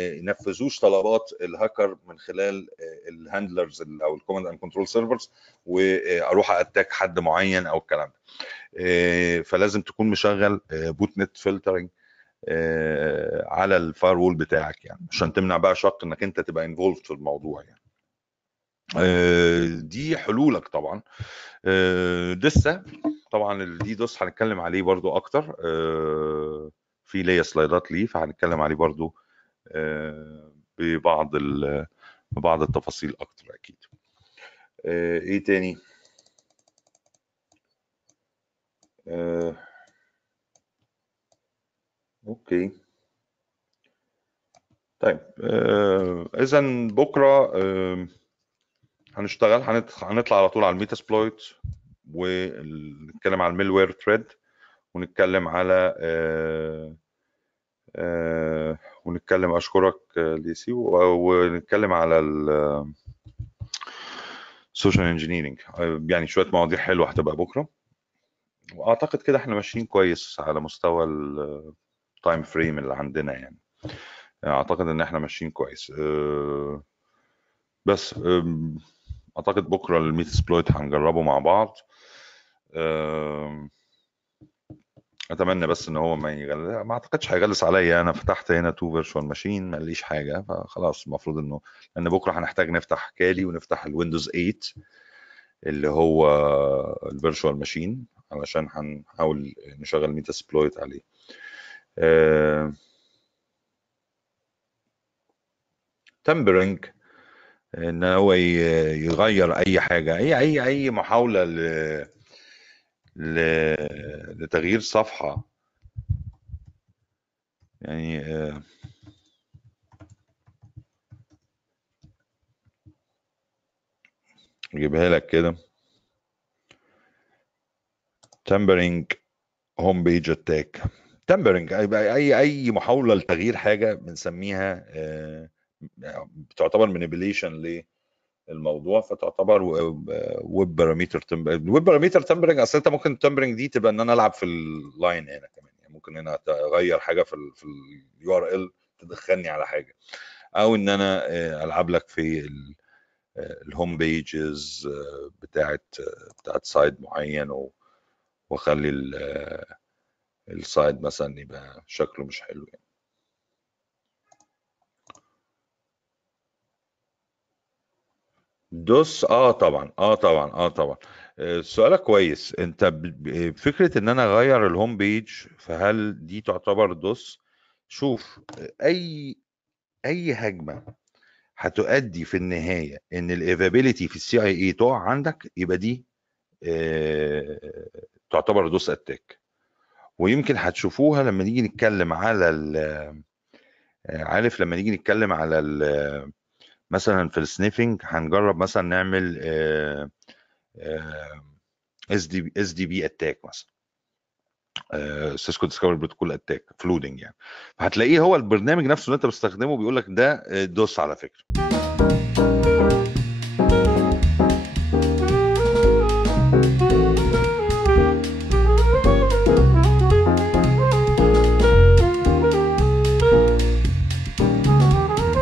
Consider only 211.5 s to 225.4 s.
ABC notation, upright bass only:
X:1
M:4/4
L:1/8
Q:"Swing" 1/4=224
K:Ebmix
V:1 name="Upright bass" clef=bass
E,,3 _F,, B,,,4 | E,,2 B,,2 B,,4 | A,,3 z E,,2 =D,,2 | E,,4 B,,,3 z |
A,,,4 C,,4 | =A,,,2- (3A,,, C,, B,,, E,,2 B,,2 | E,,4 B,,,3 =D,, | G,,,3 D,, C,,4 |
F,,3 _F,, C,,3 C,, | B,,,4 F,,,2 =D,,2 | E,,4 C,,4 | B,,,4 F,,,3 z |
B,,,2 D,,2 E,,2 (3F,, E,, D,, |]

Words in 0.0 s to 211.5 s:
ينفذوش طلبات الهاكر من خلال ال handlers أو ال command and control servers وأروح attack حد معين أو الكلام ده. فلازم تكون مشغل botnet filtering على ال firewall بتاعك يعني عشان تمنع بقى شق إنك أنت تبقى involved في الموضوع يعني. دي حلولك طبعا. لسه طبعا ال DDoS هنتكلم عليه برضو أكتر. في ليا slide ات ليه فهنتكلم عليه برضو ببعض ببعض التفاصيل أكتر أكيد. إيه تاني؟ okay. طيب آه اذا بكرة آه هنشتغل هنطلع على طول على ال Metasploit ونتكلم على ال malware threat ونتكلم على آه، آه، ونتكلم أشكرك آه، ليسي و- ونتكلم على ال social engineering يعني شوية مواضيع حلوة هتبقى بكرة. وأعتقد كده إحنا ماشيين كويس على مستوى ال time frame اللي عندنا يعني. أعتقد إن إحنا ماشيين كويس. آه، بس آم، أعتقد بكرة ال Metasploit هنجربه مع بعض. آم، أتمنى بس إن هو ما يغل... ما أعتقدش هيغلس عليا. أنا فتحت هنا two virtual machine ما ليش حاجة فخلاص المفروض إنه لأن بكرة هنحتاج نفتح Kali ونفتح ال Windows 8 اللي هو ال virtual machine علشان هنحاول نشغل Metasploit عليه. tampering إن هو يغير أي حاجة أي أي أي محاولة ل... ل... لتغيير صفحة. يعني آه، اجيبها لك كده. tampering home page attack. tampering أي أي محاولة لتغيير حاجة بنسميها آه، بتعتبر manipulation للموضوع فتعتبر web parameter ال web parameter tampering أصل أنت ممكن ال tampering دي تبقى إن أنا ألعب في ال line هنا كمان يعني ممكن هنا أغير حاجة في ال في ال URL تدخلني على حاجة أو إن أنا آه، ألعب لك في ال- آه، ال home pages بتاعت بتاعت site معين وأخلي ال site مثلا يبقى شكله مش حلو يعني. DoS آه طبعا آه طبعا آه طبعا. آه، سؤالك كويس. أنت فكرة إن أنا أغير ال home page فهل دي تعتبر DoS؟ شوف أي أي هجمة هتؤدي في النهاية إن ال availability في ال CIA تقع عندك يبقى دي آه، تعتبر DoS attack. ويمكن هتشوفوها لما نيجي نتكلم على آه، عارف لما نيجي نتكلم على ال- مثلا في ال sniffing هنجرب مثلا نعمل CD CDP attack مثلا. Cisco Discovery Protocol attack flooding يعني. هتلاقيه هو البرنامج نفسه اللي انت بتستخدمه بيقول لك ده آه، DoS على فكرة.